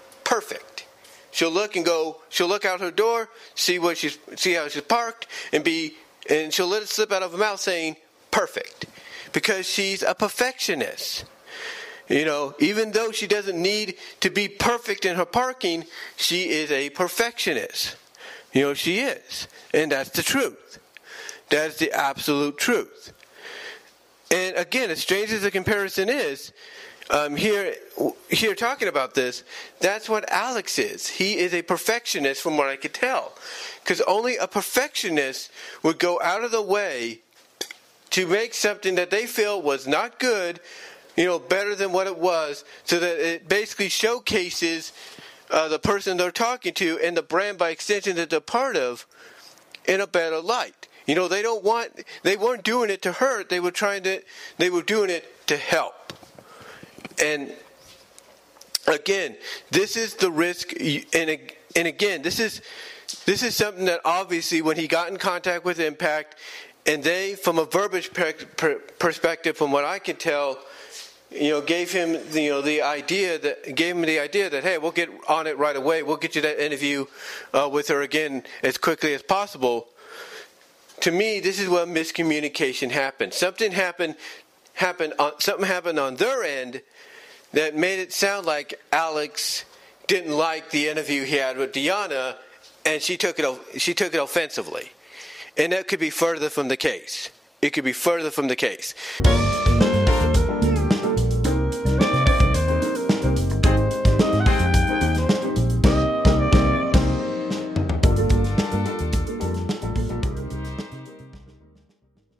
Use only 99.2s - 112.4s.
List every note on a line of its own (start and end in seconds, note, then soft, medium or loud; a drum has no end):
99.24 99.48 G1 loud
99.24 99.62 G3 medium
99.24 99.39 A#3 medium
99.24 99.62 A#3 medium
99.24 99.36 D4 medium
99.24 99.63 D4 medium
99.24 99.36 F4 medium
99.24 99.39 F4 medium
99.24 99.63 F4 medium
99.24 99.37 A4 loud
99.24 99.63 A4 medium
99.24 99.36 A#4 loud
99.24 99.77 D5 loud
99.24 kick loud
99.24 crash loud
99.38 muted clean electric guitar stroke soft
99.38 closed hi-hat soft
99.52 muted clean electric guitar stroke soft
99.52 closed hi-hat medium
99.65 99.78 G1 loud
99.65 99.78 A#3 medium
99.65 99.77 F4 medium
99.65 99.77 A#4 medium
99.65 kick medium
99.65 snare soft
99.65 closed hi-hat medium
99.79 99.98 G3 medium
99.79 99.98 A#3 medium
99.79 99.94 A#3 medium
99.79 99.99 D4 medium
99.79 99.99 F4 medium
99.79 99.93 F4 loud
99.79 99.99 A4 medium
99.79 99.92 A4 loud
99.79 100.31 C5 loud
99.79 muted fingered electric bass stroke medium
99.79 snare loud
99.93 100.05 G2 medium
99.93 muted clean electric guitar stroke soft
99.93 snare soft
99.93 closed hi-hat soft
100.06 100.35 G3 medium
100.06 100.35 A#3 medium
100.06 100.35 D4 medium
100.06 100.24 D4 medium
100.06 100.24 F4 medium
100.06 100.35 F4 medium
100.06 100.36 A4 medium
100.06 100.24 A#4 loud
100.06 muted clean electric guitar stroke soft
100.06 kick loud
100.06 open hi-hat medium
100.20 100.44 D#2 medium
100.20 100.33 A#3 soft
100.20 100.32 F4 medium
100.20 100.32 A4 medium
100.20 closed hi-hat soft
100.34 100.66 A#4 medium
100.34 muted clean electric guitar stroke soft
100.34 kick medium
100.34 closed hi-hat loud
100.48 100.86 G3 medium
100.48 100.86 A#3 medium
100.48 100.86 D4 medium
100.48 100.86 F4 medium
100.48 100.86 A4 medium
100.48 muted clean electric guitar stroke soft
100.62 100.85 D2 loud
100.62 100.76 A#3 loud
100.62 100.76 F4 medium
100.62 101.18 G4 medium
100.62 100.75 A4 medium
100.62 closed hi-hat medium
100.76 100.88 A#3 soft
100.76 100.88 F4 medium
100.76 100.87 A4 medium
100.76 closed hi-hat medium
100.89 muted clean electric guitar stroke soft
100.89 snare loud
101.02 101.31 G3 medium
101.02 101.32 A#3 medium
101.02 101.15 A#3 medium
101.02 101.32 D4 medium
101.02 101.32 F4 medium
101.02 101.16 F4 medium
101.02 101.17 A4 medium
101.02 101.32 A4 medium
101.02 closed hi-hat soft
101.16 101.45 A#1 loud
101.16 muted clean electric guitar stroke soft
101.16 closed hi-hat medium
101.31 muted clean electric guitar stroke soft
101.31 closed hi-hat medium
101.44 101.67 C2 loud
101.44 101.82 A#3 medium
101.44 101.82 C4 medium
101.44 101.82 D#4 medium
101.44 101.59 D#4 medium
101.44 101.83 G4 medium
101.44 101.58 A#4 medium
101.44 102.00 A#4 medium
101.44 101.83 C5 medium
101.44 101.57 C5 loud
101.44 closed hi-hat medium
101.58 muted clean electric guitar stroke soft
101.72 muted clean electric guitar stroke soft
101.72 closed hi-hat medium
101.85 101.97 C2 loud
101.85 101.98 D#4 medium
101.85 101.97 A#4 medium
101.85 101.97 D5 medium
101.85 snare soft
101.85 closed hi-hat soft
101.98 102.18 A#3 medium
101.98 102.18 C4 medium
101.98 102.18 D#4 medium
101.98 102.14 D#4 medium
101.98 102.18 G4 medium
101.98 102.13 A#4 medium
101.98 102.18 C5 medium
101.98 102.12 C5 loud
101.98 102.25 D5 loud
101.98 snare loud
102.13 102.25 C3 medium
102.13 muted clean electric guitar stroke soft
102.13 snare soft
102.13 closed hi-hat soft
102.26 102.55 A#3 medium
102.26 102.55 C4 medium
102.26 102.55 D#4 medium
102.26 102.55 G4 medium
102.26 102.55 C5 medium
102.26 102.56 D5 loud
102.26 muted clean electric guitar stroke soft
102.26 kick loud
102.26 open hi-hat medium
102.40 102.52 C2 medium
102.40 102.53 D#4 soft
102.40 102.52 A#4 medium
102.40 102.52 C5 medium
102.40 kick loud
102.40 closed hi-hat medium
102.54 102.78 D#2 loud
102.54 102.98 C5 loud
102.54 muted clean electric guitar stroke soft
102.54 closed hi-hat loud
102.67 103.05 A#3 medium
102.67 103.06 C4 medium
102.67 103.06 D#4 medium
102.67 103.06 G4 medium
102.67 103.06 C5 medium
102.67 muted clean electric guitar stroke soft
102.67 closed hi-hat soft
102.82 102.96 D#4 loud
102.82 102.95 A#4 medium
102.82 102.94 C5 medium
102.82 closed hi-hat medium
102.95 103.08 D#4 medium
102.95 103.37 A#4 medium
102.95 103.07 A#4 medium
102.95 103.07 C5 medium
102.95 closed hi-hat medium
103.09 snare loud
103.22 103.35 C2 medium
103.22 103.51 A#3 medium
103.22 103.51 C4 medium
103.22 103.51 D#4 medium
103.22 103.37 D#4 medium
103.22 103.52 G4 medium
103.22 103.37 A#4 medium
103.22 103.37 C5 loud
103.22 103.52 C5 medium
103.22 closed hi-hat soft
103.36 103.51 F1 medium
103.36 muted clean electric guitar stroke soft
103.36 closed hi-hat medium
103.50 103.62 G1 medium
103.50 muted clean electric guitar stroke medium
103.50 closed hi-hat medium
103.63 103.87 G#1 loud
103.63 104.02 G#3 medium
103.63 103.75 C4 loud
103.63 104.02 C4 medium
103.63 103.78 D#4 medium
103.63 104.02 D#4 medium
103.63 104.02 G4 medium
103.63 103.78 G4 loud
103.63 103.75 G#4 loud
103.63 103.76 C5 loud
103.63 104.02 C5 medium
103.63 104.22 C5 medium
103.63 103.77 C5 medium
103.63 kick loud
103.63 closed hi-hat medium
103.77 muted clean electric guitar stroke soft
103.77 closed hi-hat soft
103.91 muted clean electric guitar stroke soft
103.91 closed hi-hat medium
104.05 104.17 G#1 loud
104.05 104.18 D#4 soft
104.05 104.17 G4 medium
104.05 104.17 D5 medium
104.05 kick medium
104.05 snare soft
104.05 closed hi-hat medium
104.19 104.38 G#3 medium
104.19 104.38 C4 medium
104.19 104.38 D#4 medium
104.19 104.34 D#4 loud
104.19 104.38 G4 medium
104.19 104.33 G4 medium
104.19 104.38 C5 medium
104.19 104.32 C5 medium
104.19 104.42 D#5 loud
104.19 muted fingered electric bass stroke medium
104.19 snare loud
104.33 104.44 G#2 loud
104.33 muted clean electric guitar stroke medium
104.33 snare soft
104.33 closed hi-hat soft
104.40 104.51 F#5 medium
104.46 104.75 G#3 medium
104.46 104.64 C4 loud
104.46 104.75 C4 medium
104.46 104.75 D#4 medium
104.46 104.75 G4 medium
104.46 104.64 G#4 loud
104.46 104.63 C5 loud
104.46 104.75 C5 medium
104.46 muted clean electric guitar stroke soft
104.46 kick loud
104.46 open hi-hat medium
104.50 105.17 G5 loud
104.59 104.83 F2 medium
104.59 104.72 D#4 soft
104.59 104.72 G4 medium
104.59 104.72 C5 medium
104.59 closed hi-hat medium
104.74 muted clean electric guitar stroke medium
104.74 kick medium
104.74 closed hi-hat loud
104.87 105.26 G#3 medium
104.87 105.26 C4 medium
104.87 105.26 D#4 medium
104.87 105.26 G4 medium
104.87 105.26 C5 medium
104.87 muted clean electric guitar stroke soft
104.87 closed hi-hat soft
105.01 105.24 D#2 loud
105.01 105.15 D#4 loud
105.01 105.15 G4 loud
105.01 105.14 C5 medium
105.01 closed hi-hat medium
105.15 105.27 D#4 soft
105.15 105.27 G4 medium
105.15 105.26 C5 medium
105.15 105.55 C5 medium
105.15 snare soft
105.15 closed hi-hat medium
105.29 snare loud
105.42 105.71 G#3 medium
105.42 105.71 C4 medium
105.42 105.71 D#4 medium
105.42 105.56 D#4 medium
105.42 105.71 G4 medium
105.42 105.56 G4 medium
105.42 105.57 C5 loud
105.42 105.71 C5 medium
105.42 closed hi-hat soft
105.56 105.79 A#1 loud
105.56 muted clean electric guitar stroke soft
105.56 closed hi-hat medium
105.70 muted clean electric guitar stroke soft
105.70 closed hi-hat medium
105.84 106.02 C2 loud
105.84 106.02 A#3 loud
105.84 106.02 C4 loud
105.84 106.02 D#4 loud
105.84 106.03 D#4 loud
105.84 106.03 G4 loud
105.84 106.03 A#4 loud
105.84 106.03 C5 loud
105.84 106.42 D#5 loud
105.84 kick loud
105.84 snare loud
105.84 crash medium
106.24 106.44 C2 loud
106.24 106.43 A#3 loud
106.24 106.43 C4 loud
106.24 106.44 D#4 medium
106.24 106.45 D#4 loud
106.24 106.44 G4 medium
106.24 106.44 A#4 loud
106.24 106.44 C5 medium
106.24 kick loud
106.24 snare loud
106.40 106.94 D5 loud
106.52 106.71 C2 loud
106.52 106.71 A#3 loud
106.52 106.71 C4 loud
106.52 106.71 D#4 medium
106.52 106.71 D#4 loud
106.52 106.71 G4 loud
106.52 106.71 A#4 medium
106.52 106.71 C5 loud
106.52 106.72 C5 medium
106.52 kick loud
106.52 snare loud
106.93 107.12 C2 loud
106.93 107.12 A#3 loud
106.93 107.12 C4 loud
106.93 107.12 D#4 loud
106.93 107.13 D#4 loud
106.93 107.12 G4 loud
106.93 107.13 A#4 loud
106.93 107.12 C5 loud
106.93 107.13 C5 loud
106.93 107.72 C5 medium
106.93 kick loud
106.93 snare loud
106.93 crash medium
107.50 snare medium
107.76 mid tom medium
107.89 floor tom medium
108.03 108.27 G1 loud
108.03 108.60 G3 medium
108.03 108.60 A#3 medium
108.03 108.60 D4 medium
108.03 109.92 D4 loud
108.03 108.60 F4 medium
108.03 109.92 F4 medium
108.03 109.92 A4 loud
108.03 108.61 A4 medium
108.03 muted clean electric guitar stroke soft
108.03 kick loud
108.03 closed hi-hat medium
108.16 108.30 A#3 medium
108.16 108.31 F4 medium
108.16 108.31 A4 medium
108.16 closed hi-hat medium
108.30 108.54 G1 medium
108.30 108.42 A#3 medium
108.30 108.43 F4 medium
108.30 108.43 A4 medium
108.30 kick loud
108.30 closed hi-hat medium
108.44 muted clean electric guitar stroke soft
108.44 snare soft
108.44 closed hi-hat medium
108.58 muted clean electric guitar stroke soft
108.58 snare loud
108.72 108.84 G2 loud
108.72 108.85 A#3 medium
108.72 108.85 F4 medium
108.72 108.86 A#4 medium
108.72 closed hi-hat medium
108.85 109.23 G3 medium
108.85 109.23 A#3 medium
108.85 109.23 D4 medium
108.85 109.24 F4 medium
108.85 109.24 A4 loud
108.85 muted clean electric guitar stroke soft
108.85 closed hi-hat medium
108.99 109.23 D#2 medium
108.99 muted clean electric guitar stroke medium
108.99 closed hi-hat medium
109.13 muted clean electric guitar stroke soft
109.13 kick medium
109.13 closed hi-hat loud
109.27 109.40 A#3 medium
109.27 109.41 F4 medium
109.27 109.41 A4 medium
109.27 closed hi-hat medium
109.39 109.64 F2 loud
109.39 109.68 G3 medium
109.39 109.69 A#3 medium
109.39 109.52 A#3 medium
109.39 109.69 D4 medium
109.39 109.69 F4 medium
109.39 109.53 F4 medium
109.39 109.69 A4 loud
109.39 closed hi-hat medium
109.43 109.53 A4 medium
109.54 muted clean electric guitar stroke soft
109.54 snare soft
109.54 closed hi-hat medium
109.69 muted clean electric guitar stroke soft
109.69 snare loud
109.81 109.94 A1 medium
109.81 110.01 G3 loud
109.81 110.01 A#3 medium
109.81 110.01 D4 medium
109.81 110.01 F4 medium
109.81 110.01 A4 loud
109.81 muted clean electric guitar stroke soft
109.81 closed hi-hat medium
109.96 110.07 A1 medium
109.96 110.10 A#3 medium
109.96 110.10 F4 loud
109.96 110.09 A4 loud
109.96 kick medium
109.96 open hi-hat medium
110.09 110.22 A#1 medium
110.09 110.19 G3 loud
110.09 110.19 A#3 medium
110.09 110.22 A#3 medium
110.09 110.19 D4 medium
110.09 110.19 F4 medium
110.09 110.21 F4 medium
110.09 110.21 A4 medium
110.09 110.19 A4 loud
110.09 closed hi-hat medium
110.22 110.46 C2 loud
110.22 110.80 G3 medium
110.22 110.80 A#3 medium
110.22 110.80 C4 medium
110.22 112.12 D#4 loud
110.22 110.80 D#4 medium
110.22 112.12 G4 loud
110.22 110.30 G#4 medium
110.22 112.12 C5 loud
110.22 kick loud
110.22 closed hi-hat medium
110.30 110.84 A#4 medium
110.37 110.49 D#4 medium
110.37 110.50 G4 medium
110.37 110.51 A#4 medium
110.37 closed hi-hat medium
110.50 110.74 C2 loud
110.50 110.62 D#4 medium
110.50 110.62 G4 medium
110.50 110.63 A#4 medium
110.50 closed hi-hat medium
110.65 snare soft
110.65 closed hi-hat medium
110.78 muted clean electric guitar stroke soft
110.78 snare loud
110.92 111.04 C3 medium
110.92 111.05 D#4 medium
110.92 111.05 G4 medium
110.92 111.06 C5 medium
110.92 snare soft
110.92 closed hi-hat medium
111.05 111.43 G3 medium
111.05 111.44 A#3 medium
111.05 111.44 C4 medium
111.05 111.44 D#4 medium
111.05 111.44 A#4 loud
111.05 muted clean electric guitar stroke soft
111.05 closed hi-hat medium
111.19 111.31 C3 medium
111.19 muted clean electric guitar stroke medium
111.19 closed hi-hat medium
111.33 111.56 C2 loud
111.33 muted clean electric guitar stroke soft
111.33 kick medium
111.33 snare medium
111.46 111.59 D#4 medium
111.46 111.59 G4 medium
111.46 111.60 A#4 medium
111.46 snare medium
111.60 111.83 D2 loud
111.60 111.89 G3 medium
111.60 111.89 A#3 medium
111.60 111.89 C4 medium
111.60 111.72 D#4 medium
111.60 111.89 D#4 medium
111.60 111.72 G4 medium
111.60 111.89 A#4 medium
111.60 111.72 A#4 medium
111.74 muted clean electric guitar stroke soft
111.74 snare medium
111.88 muted clean electric guitar stroke soft
111.88 snare medium
112.01 112.14 C2 medium
112.01 112.21 G3 medium
112.01 112.21 A#3 medium
112.01 112.21 C4 medium
112.01 112.21 D#4 medium
112.01 112.21 A#4 loud
112.01 muted clean electric guitar stroke soft
112.15 112.27 G#1 medium
112.15 112.30 D#4 medium
112.15 112.29 G4 medium
112.15 112.28 A#4 medium
112.15 snare loud
112.29 112.39 A#1 medium
112.29 112.39 G3 medium
112.29 112.39 A#3 medium
112.29 112.39 C4 medium
112.29 112.39 D#4 medium
112.29 112.39 A#4 medium
112.29 snare medium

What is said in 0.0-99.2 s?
perfect. She'll look and go, she'll look out her door, see what she's, see how she's parked, and be, and she'll let it slip out of her mouth saying perfect. Because she's a perfectionist. You know, even though she doesn't need to be perfect in her parking, she is a perfectionist. You know, she is. And that's the truth. That's the absolute truth. And again, as strange as the comparison is, um, here, here talking about this, that's what Alex is. He is a perfectionist, from what I could tell, because only a perfectionist would go out of the way to make something that they feel was not good, you know, better than what it was, so that it basically showcases uh, the person they're talking to and the brand by extension that they're part of in a better light. You know, they don't want, they weren't doing it to hurt, they were trying to, they were doing it to help. And again, this is the risk, and, and again, this is, this is something that obviously when he got in contact with Impact, and they, from a verbiage perspective, from what I can tell, you know, gave him you know the idea that gave him the idea that hey, we'll get on it right away. We'll get you that interview uh, with her again as quickly as possible. To me, this is where miscommunication happened. Something happened happened on something happened on their end that made it sound like Alex didn't like the interview he had with Deonna, and she took it she took it offensively, and that could be further from the case. It could be further from the case.